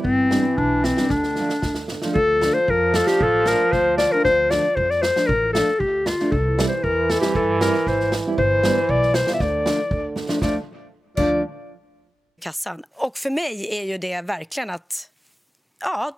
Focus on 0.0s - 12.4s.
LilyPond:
<<
  \new Staff \with { instrumentName = "Clarinet" } { \time 4/4 \key d \minor \tempo 4 = 116 c'4 d'8 c'8 d'4. r8 | a'8. c''16 bes'8 a'16 g'16 a'8 bes'8 c''8 d''16 bes'16 | c''8 d''8 c''16 d''16 c''8 bes'8 a'8 g'8 f'8 | a'8. c''16 bes'8 a'16 g'16 a'8 bes'8 c''8 r8 |
c''4 d''8 c''16. e''32 d''4. r8 | d''16 r4 r16 d''8 r2 | }
  \new Staff \with { instrumentName = "Nylon-string guitar" } { \time 4/4 \key d \minor r8 <g b d'>16 r4 <g b d'>16 r8 <f a d'>16 r4 <f a d'>16 | r8 <f a d'>16 r4 <f a d'>16 r8 <f a d'>16 r4 <f a d'>16 | r8 <f a d'>16 r4 <f a d'>16 r8 <f a d'>16 r4 <f a d'>16 | r8 <g c' e'>16 r4 <g c' e'>16 r8 <g c' e'>16 r4 <g c' e'>16 |
r8 <g b d'>16 r4 <g b f'>16 r8 <f a d'>16 r4 <f a d'>16 | <f a d'>16 r4 r16 <f a d'>8 r2 | }
  \new Staff \with { instrumentName = "Trombone" } { \clef bass \time 4/4 \key d \minor e2 d4 d4 | f1~ | f2.~ f8 r8 | e1 |
e2 d8.~ d32 e32 d4 | f8 r4 f8 r2 | }
  \new Staff \with { instrumentName = "Upright bass" } { \clef bass \time 4/4 \key d \minor g,,4 b,,4 d,4 d,4 | d,4 f,4 a,,4 d,4 | d,4 f,4 a,,4 d,4 | c,4 e,4 g,4 gis,,4 |
g,,4 b,,4 d,4 d,4 | d,8 r4 d,8 r2 | }
  \new DrumStaff \with { instrumentName = "Drums" } \drummode { \time 4/4 bd8 sn8 bd8 sn16 sn16 <bd sn>16 sn16 sn16 sn16 <bd sn>16 sn16 sn16 sn16 | bd8 sn8 bd8 sn16 sn16 bd8 sn8 <bd sn>8 sn8 | <bd sn>8 sn8 bd16 sn16 sn16 sn16 bd8 sn8 bd8 sn16 sn16 | bd8 sn8 bd8 sn16 sn16 bd8 sn16 sn16 <bd sn>16 sn16 sn8 |
bd8 sn8 bd16 sn16 sn16 sn16 <bd sn>8 sn8 bd8 sn16 sn16 | <bd sn>4 r8 <cymc bd>8 r4 r4 | }
>>